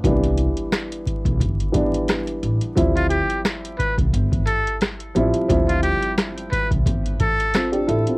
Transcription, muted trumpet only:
X:1
M:4/4
L:1/16
Q:"Swing 16ths" 1/4=88
K:Ddor
V:1 name="Muted trumpet"
z16 | z F G2 z2 B z3 A2 z4 | z F G2 z2 B z3 A3 z3 |]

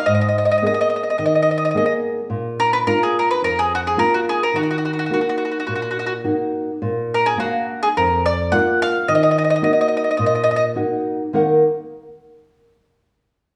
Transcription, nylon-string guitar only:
X:1
M:4/4
L:1/8
Q:"Swing" 1/4=106
K:Ebm
V:1 name="Nylon-string guitar"
A,,2 [B,CA]2 E,2 [B,CA]2 | B,,2 [B,=DF]2 F,,2 [B,DF]2 | E,2 [B,EG]2 B,,2 [B,EG]2 | B,,2 [B,=Df]2 F,,2 [B,DF]2 |
E,2 [B,EG]2 B,,2 [B,EG]2 | [E,B,EBeg] z6 z |]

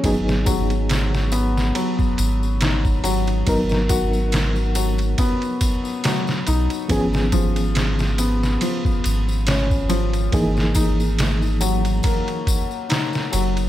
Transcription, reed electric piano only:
X:1
M:4/4
L:1/8
Q:"Swing 16ths" 1/4=70
K:G#m
V:1 name="Reed electric piano"
[F,B,DG]8 | [F,B,DA]8 | [^E,B,CG]8 | [E,A,DG]4- [E,A,DG] z3 |]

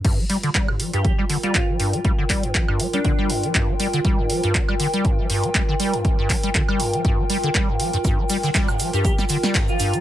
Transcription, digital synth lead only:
X:1
M:4/4
L:1/16
Q:"Swing 16ths" 1/4=120
K:Gm
V:1 name="Digital synth lead"
z6 z G G z2 F F z3 | z6 z D3 z6 | z16 | z16 |
z6 z G G z4 F3 |]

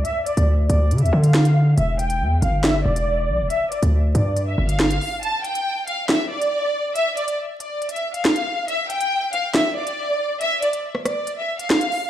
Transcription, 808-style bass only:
X:1
M:4/4
L:1/16
Q:1/4=139
K:Gmix
V:1 name="808-style bass" clef=bass
z3 D,,3 D,,2 D, D,, D,6 | E,,,4 E,,2 G,,,4 E,,,4 B,,, E,,, | z3 D,,3 G,,4 G,,,4 z2 | z16 |
z16 | z16 | z16 |]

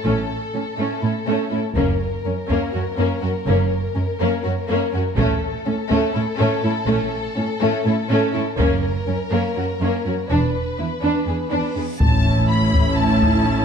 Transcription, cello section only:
X:1
M:7/8
L:1/8
Q:1/4=123
K:A
V:1 name="Cello section" clef=bass
A,, z A,, A,, A,, A,, A,, | F,, z F,, F,, F,, F,, F,, | F,, z F,, F,, F,, F,, F,, | A,, z A,, A,, A,, A,, A,, |
A,, z A,, A,, A,, A,, A,, | F,, z F,, F,, F,, F,, F,, | E,, z E,, E,, E,, E,, E,, | A,,6- A,, |]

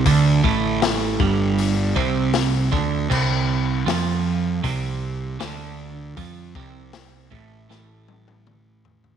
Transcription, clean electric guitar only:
X:1
M:4/4
L:1/8
Q:1/4=78
K:Am
V:1 name="Clean electric guitar" clef=bass
D, A,,2 G,,2 C,2 D, | C,2 F,2 C,2 D,2 | F, C,2 A,, A,,4 |]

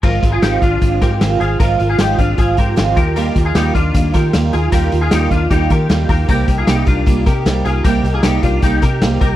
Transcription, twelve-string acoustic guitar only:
X:1
M:4/4
L:1/8
Q:1/4=154
K:Ablyd
V:1 name="Twelve-string acoustic guitar"
[A,,E,F,A,CF] [F,A,CF] [A,,E,F,A,CF] [F,A,CF] [F,A,CF] [F,A,CF] [A,,E,F,A,CF] [F,A,CF] | [A,,E,F,A,CF] [F,A,CF] [A,,E,F,A,CF] [F,A,CF] [F,A,CF] [F,A,CF] [A,,E,F,A,CF] [B,EF] | [E,G,B,EF] [B,EF] [E,G,B,EF] [B,EF] [G,B,EF] [B,EF] [E,G,B,EF] [B,EF] | [E,G,B,EF] [B,EF] [E,G,B,EF] [B,EF] [G,B,EF] [B,EF] [E,G,B,EF] [B,EF] |
[C,G,B,EG] [B,EG] [C,G,B,EG] [B,EG] [G,B,EG] [B,EG] [C,G,B,EG] [B,EG] | [C,G,B,EG] [B,EG] [C,G,B,EG] [B,EG] [G,B,EG] [B,EG] [C,G,B,EG] [B,EG] |]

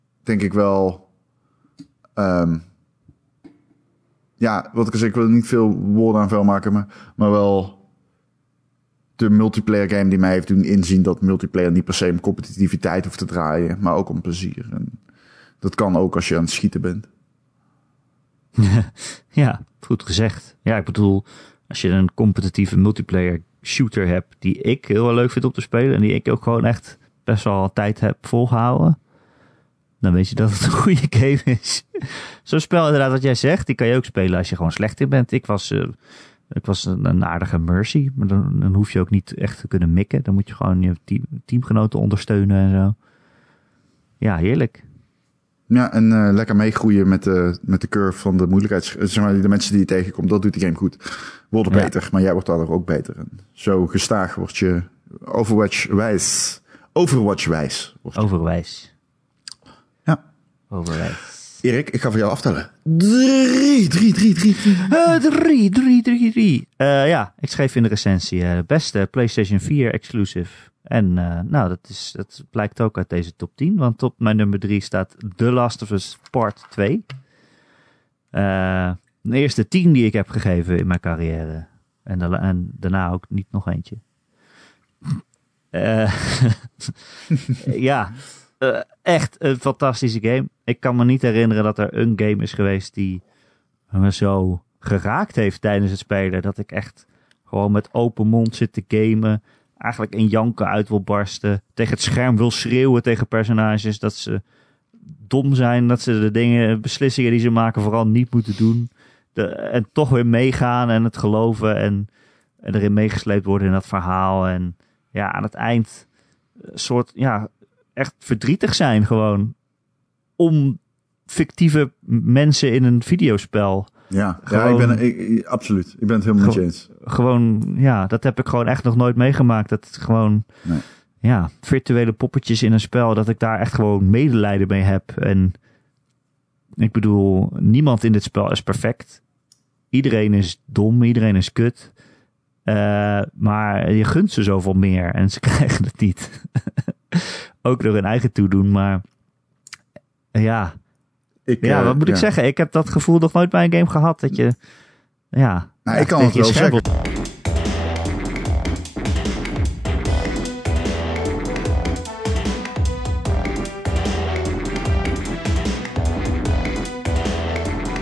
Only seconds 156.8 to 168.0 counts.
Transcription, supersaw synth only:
X:1
M:4/4
L:1/16
Q:"Swing 16ths" 1/4=150
K:Em
V:1 name="Supersaw synth"
z16 | z16 | [B,B]6 [B,B]3 z [A,A]3 z [B,B]2- | [B,B]4 [A,A]3 z [B,B]3 z [B,B]3 z |
[G,G]6 [G,G]3 z [F,F]3 z [G,G]2- | [G,G]4 [E,E]3 z [B,,B,]3 z [B,,B,]3 z | [B,B]6 [B,B]3 z [A,A]3 z [B,B]2 |]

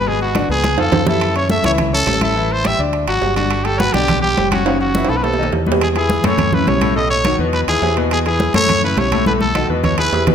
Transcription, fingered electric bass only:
X:1
M:4/4
L:1/8
Q:1/4=209
K:E
V:1 name="Fingered electric bass" clef=bass
G,,,3 C,,2 ^E,, F,,2- | F,,3 C,,3 A,,,2- | A,,,3 =D,,2 G,,, =G,,,2- | =G,,,3 B,,,3 F,,,2- |
F,,,3 B,,,3 E,,2- | E,,3 F,,3 B,,,2- | B,,,3 E,,2 D,, E,,2- | E,,3 F,,3 B,,,2- |
B,,,3 E,,2 D,, E,,2 |]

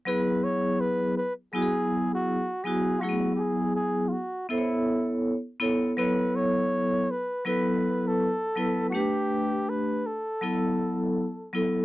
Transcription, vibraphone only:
X:1
M:4/4
L:1/8
Q:"Swing 16ths" 1/4=81
K:F#dor
V:1 name="Vibraphone"
[F,B,EG]3 z [F,B,EFG]2 z [F,B,EF] | [F,A,B,EG]3 z [B,EA=c^c]2 z [B,EAc] | [F,B,EAc]3 z [F,B,EAB]2 z [F,B,EAB] | [A,=D=GB]3 z [F,B,EA]2 z [F,B,EA] |]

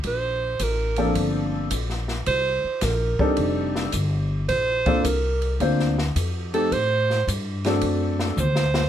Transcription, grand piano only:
X:1
M:4/4
L:1/8
Q:"Swing" 1/4=108
K:Bb
V:1 name="Grand piano"
z3 [F,B,CDA]3 z2 | z3 [G,CDEA]3 z2 | z [B,CDFA] z2 [B,CDFc] z2 [A,CEGA] | z3 [A,CD_GA]3 z2 |]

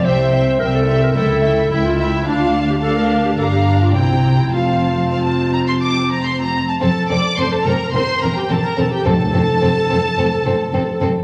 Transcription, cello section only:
X:1
M:4/4
L:1/8
Q:1/4=108
K:F
V:1 name="Cello section" clef=bass
C,,2 C,,2 ^C,,2 C,,2 | D,,4 G,,2 C,2 | F,,6- F,, z | F,, F,, F,, F,, E,, E,, E,, E,, |
F,, F,, F,, F,, F,, F,, F,, F,, |]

